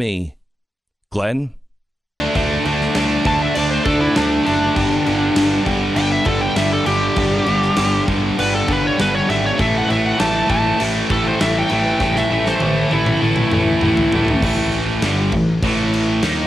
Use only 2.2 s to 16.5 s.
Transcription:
Already playing: overdriven electric guitar D3 A3 D4
2.35 picked electric bass D2, overdriven electric guitar D3 A3 D4, kick, crash
2.65 picked electric bass D2, overdriven electric guitar D3 A3 D4, crash
2.81 snare
2.95 picked electric bass D2, overdriven electric guitar D3 A3 D4, snare, crash
3.25 picked electric bass D2, overdriven electric guitar D3 A3 D4, lead electric guitar A5, kick, crash
3.42 lead electric guitar E5
3.55 picked electric bass D2, overdriven electric guitar D3 A3 D4, lead electric guitar D5, crash
3.71 lead electric guitar C5
3.85 picked electric bass D2, overdriven electric guitar D3 A3 D4, lead electric guitar A4, kick, crash
4.01 lead electric guitar E4
4.15 picked electric bass D2, overdriven electric guitar D3 A3 D4, lead electric guitar D4, snare, crash
4.45 picked electric bass F#1, overdriven electric guitar D3 A3 D4, lead electric guitar D4, crash
4.75 picked electric bass G1, overdriven electric guitar G2 D3 G3, kick, crash
5.06 picked electric bass G1, overdriven electric guitar G2 D3 G3, crash
5.36 picked electric bass G1, overdriven electric guitar G2 D3 G3, snare, crash
5.66 picked electric bass G1, overdriven electric guitar G2 D3 G3, kick, crash
5.95 picked electric bass G1, overdriven electric guitar G2 D3 G3, lead electric guitar G5, crash
6.12 lead electric guitar E5
6.25 picked electric bass G1, overdriven electric guitar G2 D3 G3, lead electric guitar A4, kick, crash
6.41 lead electric guitar G5
6.56 picked electric bass G1, overdriven electric guitar G2 D3 G3, lead electric guitar E5, snare, crash
6.73 lead electric guitar A4
6.86 picked electric bass G1, overdriven electric guitar G2 D3 G3, lead electric guitar G4, crash
7.16 picked electric bass G1, overdriven electric guitar G2 D3 G3, kick, crash
7.46 picked electric bass G1, overdriven electric guitar G2 D3 G3, crash
7.62 snare
7.76 picked electric bass G1, overdriven electric guitar G2 D3 G3, snare, crash
8.08 picked electric bass G1, overdriven electric guitar G2 D3 G3, kick, crash
8.37 picked electric bass G1, overdriven electric guitar G2 D3 G3, lead electric guitar B4, crash
8.55 lead electric guitar A4
8.67 picked electric bass G1, overdriven electric guitar G2 D3 G3, kick, crash
8.72 lead electric guitar B4
8.87 lead electric guitar C#5
8.98 picked electric bass G1, overdriven electric guitar G2 D3 G3, lead electric guitar B4, snare, crash
9.15 lead electric guitar C#5
9.29 picked electric bass G#1, overdriven electric guitar G2 D3 G3, lead electric guitar E5, crash
9.46 lead electric guitar C#5
9.57 picked electric bass A1, overdriven electric guitar A2 E3 A3, lead electric guitar E5, kick, crash
9.78 lead electric guitar F#5
9.89 picked electric bass A1, overdriven electric guitar A2 E3 A3, lead electric guitar E5, crash
10.06 lead electric guitar F#5
10.17 picked electric bass A1, overdriven electric guitar A2 E3 A3, lead electric guitar A5, snare, crash
10.47 picked electric bass A1, overdriven electric guitar A2 E3 A3, lead electric guitar A5, kick, crash
10.78 picked electric bass A1, overdriven electric guitar A2 E3 A3, crash
11.09 picked electric bass A1, overdriven electric guitar A2 E3 A3, lead electric guitar A4, kick, crash
11.27 lead electric guitar C5
11.39 picked electric bass A1, overdriven electric guitar A2 E3 A3, lead electric guitar E5, snare, crash
11.58 lead electric guitar G5
11.69 picked electric bass A1, overdriven electric guitar A2 E3 A3, crash
12.00 picked electric bass A1, overdriven electric guitar A2 E3 A3, kick, snare
12.16 lead electric guitar E5, snare
12.30 picked electric bass A1, overdriven electric guitar A2 E3 A3
12.46 lead electric guitar C5, snare
12.60 picked electric bass A1, overdriven electric guitar A2 E3 A3, high tom
12.90 picked electric bass A1, overdriven electric guitar A2 E3 A3, lead electric guitar E4, high tom
13.06 mid tom
13.21 picked electric bass A1, overdriven electric guitar A2 E3 A3
13.36 mid tom
13.51 picked electric bass A1, overdriven electric guitar A2 E3 A3, mid tom
13.81 picked electric bass A1, overdriven electric guitar A2 E3 A3, mid tom
13.97 floor tom
14.12 picked electric bass A1, overdriven electric guitar A2 E3 A3, floor tom
14.28 floor tom
14.42 picked electric bass A1, overdriven electric guitar A2 E3 A3, kick, crash
14.72 crash
15.02 picked electric bass G1, overdriven electric guitar G2 D3 G3, snare, crash
15.32 picked electric bass A1, overdriven electric guitar A2 E3, kick, crash
15.62 picked electric bass A1, overdriven electric guitar A2 E3 A3, kick, crash
15.94 crash
16.23 picked electric bass D#2, overdriven electric guitar D#3 A#3 D#4, snare, crash

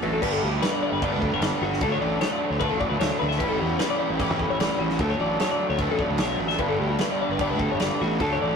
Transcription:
Already playing: clean electric guitar A2 D3 A3 C#4 A4
0.02 fingered electric bass A1, clean electric guitar F#2 B4, overdriven electric guitar F#3 A3 D4 F#4, ride
0.13 clean electric guitar A4
0.20 fingered electric bass G1, overdriven electric guitar G2 D3 G3 B3 D4, clean electric guitar B4, kick, crash
0.32 clean electric guitar A4
0.43 fingered electric bass D2, clean electric guitar G4
0.52 clean electric guitar F#4
0.62 clean electric guitar B4, snare, crash
0.73 clean electric guitar D5
0.83 clean electric guitar D5
0.92 fingered electric bass G1, clean electric guitar B4
1.01 overdriven electric guitar G2 D3 G3 B3 D4, clean electric guitar D5, kick, crash
1.12 fingered electric bass D2, clean electric guitar B4
1.22 clean electric guitar A4, kick
1.32 fingered electric bass G1, clean electric guitar C#5
1.41 fingered electric bass G1, clean electric guitar D5, snare, crash
1.61 fingered electric bass G1, clean electric guitar F#4
1.73 snare
1.81 fingered electric bass D2, overdriven electric guitar D3 F#3 A3, clean electric guitar A4, kick, crash
1.85 overdriven electric guitar D4
1.92 clean electric guitar C#5
2.01 fingered electric bass A1, clean electric guitar D5
2.21 clean electric guitar C#5, snare, crash
2.30 clean electric guitar D5
2.50 fingered electric bass D2, clean electric guitar C#5
2.60 overdriven electric guitar D3 F#3 A3 D4, clean electric guitar B4, kick, crash
2.70 fingered electric bass A1, clean electric guitar A4
2.80 clean electric guitar D5, kick
2.89 fingered electric bass D2, clean electric guitar B4
3.00 fingered electric bass D2, clean electric guitar C#5, snare, crash
3.19 fingered electric bass D2, clean electric guitar B4
3.29 clean electric guitar E5, snare
3.38 fingered electric bass A1, overdriven electric guitar A2 E3 G3, clean electric guitar B4, kick, crash
3.42 overdriven electric guitar C#4 E4
3.49 clean electric guitar A4
3.59 fingered electric bass E2, clean electric guitar G4
3.69 clean electric guitar F#4
3.79 clean electric guitar B4, snare, crash
3.90 clean electric guitar D5
3.99 clean electric guitar D5
4.09 fingered electric bass A1, clean electric guitar B4
4.18 overdriven electric guitar A2 E3 G3 C#4 E4, clean electric guitar D5, kick, crash
4.31 fingered electric bass E2, clean electric guitar B4
4.39 clean electric guitar A4, kick
4.50 fingered electric bass A1, clean electric guitar C#5
4.59 fingered electric bass A1, clean electric guitar D5, snare, crash
4.79 fingered electric bass A1, clean electric guitar F#4
4.90 snare
4.99 fingered electric bass D2, overdriven electric guitar D3 F#3 A3 D4, clean electric guitar A4, kick, crash
5.10 clean electric guitar C#5
5.19 fingered electric bass A1, clean electric guitar D5
5.40 clean electric guitar C#5, snare, crash
5.51 clean electric guitar D5
5.69 fingered electric bass D2, clean electric guitar C#5
5.78 overdriven electric guitar D3 F#3 A3 D4, clean electric guitar B4, kick, crash
5.89 fingered electric bass A1, clean electric guitar A4
5.99 clean electric guitar D5, kick
6.09 fingered electric bass D2, clean electric guitar B4
6.18 fingered electric bass B1, clean electric guitar C#5, snare, crash
6.39 fingered electric bass A1, clean electric guitar B4
6.48 clean electric guitar E5, snare
6.58 fingered electric bass G1, overdriven electric guitar G2 D3 G3 B3 D4, clean electric guitar B4, kick, crash
6.69 clean electric guitar A4
6.80 fingered electric bass D2, clean electric guitar G4
6.90 clean electric guitar F#4
6.98 clean electric guitar B4, snare, crash
7.11 clean electric guitar D5
7.22 clean electric guitar D5
7.29 fingered electric bass G1, clean electric guitar B4
7.39 overdriven electric guitar G2 D3 G3 B3 D4, clean electric guitar D5, kick, crash
7.50 fingered electric bass D2, clean electric guitar B4
7.59 clean electric guitar A4, kick
7.71 fingered electric bass G1, clean electric guitar C#5
7.80 fingered electric bass G1, clean electric guitar D5, snare, crash
8.01 fingered electric bass A1, clean electric guitar F#4
8.19 fingered electric bass D2, overdriven electric guitar D3 F#3 A3 D4, clean electric guitar A4, kick, crash
8.33 clean electric guitar C#5
8.42 fingered electric bass A1, clean electric guitar D5

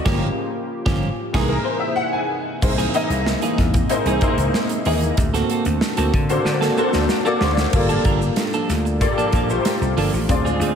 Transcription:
Already playing: grand piano D#5
0.05 slap bass G1, grand piano C#3 F3 A#3, clean electric guitar F3 A#3 C#4 G4, analog synth pad A#3 F4 G4, kick, snare, crash
0.86 slap bass G1, clean electric guitar F3 A#3 C#4 G4, kick, snare
1.33 slap bass C2, analog synth pad C3 A#3 D#4 E4 G#4, grand piano E3 G#3 A#3 G#4, clean electric guitar E3 A#3 D#4 G#4, kick, snare, crash
1.48 grand piano A#4
1.64 grand piano C5
1.80 grand piano E5
1.96 grand piano F#5
2.12 grand piano G#5
2.62 slap bass C2, analog synth pad C3 G#3 A#3 C4 D#5, grand piano A#3 D#4 E4 G#4 C5, muted clean electric guitar stroke, kick, crash, shaker
2.78 clean electric guitar E3 A#3 D#4 G#4, snare, closed hi-hat, shaker
2.94 clean electric guitar E3 A#3 D#4 A#4, grand piano A#3 D#4 E4 G#4 D#5, closed hi-hat, shaker
3.10 slap bass C2, muted clean electric guitar stroke, closed hi-hat, shaker
3.26 muted clean electric guitar stroke, snare, shaker
3.42 clean electric guitar E3 A#3 D#4 G#4, closed hi-hat, shaker
3.58 slap bass E2, muted clean electric guitar stroke, kick, snare, closed hi-hat
3.74 muted clean electric guitar stroke, kick, closed hi-hat, shaker
3.89 grand piano A#3 D#4 E4 G#4 C5, muted clean electric guitar stroke, closed hi-hat, shaker
4.05 slap bass C2, clean electric guitar E3 A#3 D#4 G#4, closed hi-hat, shaker
4.21 clean electric guitar E3 A#3 D#4 G#4, grand piano A#3 D#4 E4 G#4 C5, kick, closed hi-hat, shaker
4.37 slap bass C#2, muted clean electric guitar stroke, closed hi-hat, shaker
4.54 snare, shaker
4.69 muted clean electric guitar stroke, closed hi-hat, shaker
4.85 slap bass D#2, clean electric guitar E3 A#3 D#4 G#4, grand piano A#3 D#4 E4 G#4 D#5, open hi-hat
5.01 muted clean electric guitar stroke, closed hi-hat, shaker
5.17 slap bass D2, analog synth pad D3 A#3 C4 F#4 A4, muted clean electric guitar stroke, kick, closed hi-hat, shaker
5.34 clean electric guitar A#3 C4 F#4 A4, snare, closed hi-hat, shaker
5.50 clean electric guitar A#3 C4 F#4 A4, closed hi-hat, shaker
5.65 slap bass D2, muted clean electric guitar stroke, closed hi-hat, shaker
5.81 muted clean electric guitar stroke, snare, shaker
5.97 slap bass D2, clean electric guitar A#3 C4 F#4 A4, closed hi-hat, shaker
6.14 slap bass D3, muted clean electric guitar stroke, kick, closed hi-hat
6.29 grand piano A#3 D4 F#4 A4 C5, muted clean electric guitar stroke, closed hi-hat, shaker
6.45 slap bass D3, muted clean electric guitar stroke, snare, shaker
6.61 clean electric guitar A#3 C4 F#4 A4, snare, shaker
6.77 grand piano A#3 D4 F#4 A4 C5, clean electric guitar A#3 C4 F#4 A4, shaker
6.93 slap bass D2, muted clean electric guitar stroke, snare, shaker
7.09 muted clean electric guitar stroke, snare, shaker
7.25 grand piano A#3 D4 F#4 A4 D5, clean electric guitar A#3 C4 F#4 A4, shaker
7.41 slap bass D2, grand piano A#3 D4 F#4 A4 C5, muted clean electric guitar stroke, snare
7.57 muted clean electric guitar stroke, snare, shaker
7.73 slap bass G1, analog synth pad G3 A#3 D4 F4 A4, grand piano A#3 F4 G4 A4 D5, muted clean electric guitar stroke, kick, crash, shaker
7.89 clean electric guitar F3 A#3 D4 A4, shaker
8.05 slap bass G1, clean electric guitar F3 A#3 D4 A#4, kick, closed hi-hat, shaker
8.22 muted clean electric guitar stroke, shaker
8.36 muted clean electric guitar stroke, snare, closed hi-hat, shaker
8.53 clean electric guitar F3 A#3 D4 A4, shaker
8.69 slap bass D2, muted clean electric guitar stroke, snare, closed hi-hat, shaker
8.85 muted clean electric guitar stroke, shaker
9.01 grand piano A#3 F4 G4 A4 D5, muted clean electric guitar stroke, kick, closed hi-hat, shaker
9.18 clean electric guitar F3 A#3 D4 A4, shaker
9.33 slap bass A#1, clean electric guitar F3 A#3 D4 A4, kick, closed hi-hat, shaker
9.49 grand piano A3 F4 G4 A4 C5, muted clean electric guitar stroke, shaker
9.56 grand piano A#3
9.65 snare, closed hi-hat, shaker
9.81 slap bass C2, muted clean electric guitar stroke, shaker
9.97 slap bass G1, clean electric guitar F3 A#3 D4 A4, open hi-hat
10.13 slap bass A1, muted clean electric guitar stroke, shaker
10.29 slap bass D2, grand piano C4 D4 F4 G#4 D5, analog synth pad C4 D4, muted clean electric guitar stroke, kick, closed hi-hat, shaker
10.45 clean electric guitar G#3 C4 F4 G#4, shaker
10.59 slap bass D2, clean electric guitar G#3 C4 F4 G#4, closed hi-hat, shaker

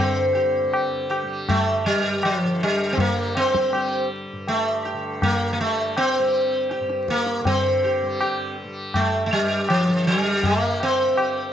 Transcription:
Already playing: tanpura G2 G3
0.00 tanpura D3, sitar C4
0.35 sitar G4
0.62 tanpura G3
0.73 tabla na
1.10 sitar G4, tabla na
1.23 tanpura G3
1.49 sitar A3, tabla na, tabla ge
1.84 tanpura G2, sitar G3
2.23 sitar F3, tabla na
2.44 tanpura D3
2.63 sitar G3
2.93 sitar C4
2.98 sitar A#3, tabla tin, tabla ge
3.08 tanpura G3
3.35 sitar C4, tabla na
3.55 tabla ke
3.71 tanpura G3, sitar G4, tabla na
4.33 tanpura G2
4.48 sitar A3, tabla tin
4.85 sitar G4
4.93 tanpura D3
5.22 sitar A#3, tabla na, tabla ge
5.53 tanpura G3, sitar A#3
5.61 sitar A3
5.97 sitar C4, tabla na
6.18 tanpura G3
6.71 sitar G4, tabla te
6.80 tanpura G2
6.90 tabla te
7.08 sitar A#3, tabla ke
7.26 tabla te
7.40 tanpura D3
7.45 sitar C4, tabla tin, tabla ge
7.84 sitar G4
8.02 tanpura G3
8.21 sitar G4, tabla na
8.64 tanpura G3
8.94 sitar A3, tabla na, tabla ge
9.26 tanpura G2, sitar A3
9.33 sitar G3
9.69 sitar F3, tabla na
9.87 tanpura D3
10.07 sitar G3
10.43 sitar A#3, tabla tin, tabla ge
10.49 tanpura G3
10.80 sitar C4, tabla na
11.08 tanpura G3
11.17 sitar G4, tabla na

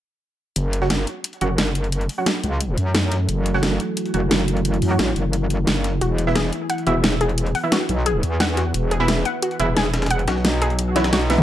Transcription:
0.56 wobble bass F#1, ambient pad E4 F#4 A4, closed hi-hat
0.73 closed hi-hat
0.82 synth stab F#3 C#4 F#4, snare
0.90 snare, closed hi-hat
0.99 snare
1.07 closed hi-hat
1.24 closed hi-hat
1.33 closed hi-hat
1.41 wobble bass F#1, synth stab F#3 C#4 F#4, closed hi-hat
1.58 wobble bass F#1, snare, closed hi-hat
1.75 closed hi-hat
1.84 closed hi-hat
1.92 closed hi-hat
2.01 closed hi-hat
2.09 closed hi-hat, open hi-hat
2.18 synth stab F#3 C#4 F#4
2.26 snare, closed hi-hat
2.43 wobble bass C#2, closed hi-hat
2.61 closed hi-hat
2.78 wobble bass F#2, closed hi-hat
2.95 snare, closed hi-hat
3.12 snare, closed hi-hat
3.29 wobble bass F#1, closed hi-hat
3.46 closed hi-hat
3.54 synth stab F#3 C#4 F#4, snare
3.63 snare, closed hi-hat
3.71 snare
3.80 closed hi-hat
3.97 closed hi-hat
4.06 closed hi-hat
4.14 wobble bass F#1, synth stab F#3 C#4 F#4, closed hi-hat
4.31 wobble bass F#1, snare, closed hi-hat
4.48 closed hi-hat
4.57 closed hi-hat
4.65 closed hi-hat
4.74 closed hi-hat
4.82 wobble bass F#2, closed hi-hat, open hi-hat
4.91 synth stab F#3 C#4 F#4
4.99 wobble bass A1, snare, closed hi-hat
5.16 wobble bass F#1, closed hi-hat
5.33 closed hi-hat
5.50 closed hi-hat
5.67 wobble bass F#1, snare, closed hi-hat
5.84 snare, closed hi-hat
6.01 wobble bass E1, synth arpeggio sound F#4, ambient pad B4 F#5, closed hi-hat
6.18 closed hi-hat
6.27 synth stab E3 B3 E4, snare
6.36 synth arpeggio sound G#4, snare, closed hi-hat
6.44 snare
6.53 closed hi-hat
6.70 synth arpeggio sound F#5, closed hi-hat
6.78 closed hi-hat
6.87 wobble bass E1, synth stab E3 B3 E4, synth arpeggio sound F#4, closed hi-hat
7.04 wobble bass E1, snare, closed hi-hat
7.21 synth arpeggio sound G#4, closed hi-hat
7.29 closed hi-hat
7.38 closed hi-hat
7.46 closed hi-hat
7.55 synth arpeggio sound F#5, closed hi-hat, open hi-hat
7.63 synth stab E3 B3 E4
7.72 synth arpeggio sound F#4, snare, closed hi-hat
7.89 wobble bass B1, closed hi-hat
8.06 synth arpeggio sound G#4, closed hi-hat
8.23 wobble bass E2, closed hi-hat
8.40 synth arpeggio sound F#5, snare, closed hi-hat
8.57 synth arpeggio sound F#4, snare, closed hi-hat
8.74 wobble bass E1, closed hi-hat
8.91 synth arpeggio sound G#4, closed hi-hat
9.00 synth stab E3 B3 E4, snare
9.08 snare, closed hi-hat
9.17 snare
9.25 synth arpeggio sound F#5, closed hi-hat
9.42 synth arpeggio sound F#4, closed hi-hat
9.51 closed hi-hat
9.59 wobble bass E1, synth stab E3 B3 E4, closed hi-hat
9.77 wobble bass E1, synth arpeggio sound G#4, snare, closed hi-hat
9.94 snare, closed hi-hat
10.02 snare, closed hi-hat
10.06 snare, closed hi-hat
10.11 synth arpeggio sound F#5, closed hi-hat
10.19 closed hi-hat
10.28 wobble bass B1, synth arpeggio sound F#4, snare, closed hi-hat
10.36 snare
10.45 snare, closed hi-hat
10.62 synth arpeggio sound G#4, closed hi-hat
10.70 closed hi-hat
10.79 closed hi-hat, swell
10.96 synth stab E3 B3 E4, synth arpeggio sound C#5, snare, closed hi-hat
11.04 snare, closed hi-hat
11.13 synth arpeggio sound F#4, snare, closed hi-hat
11.30 synth stab E3 B3 E4, snare, closed hi-hat
11.38 mid tom

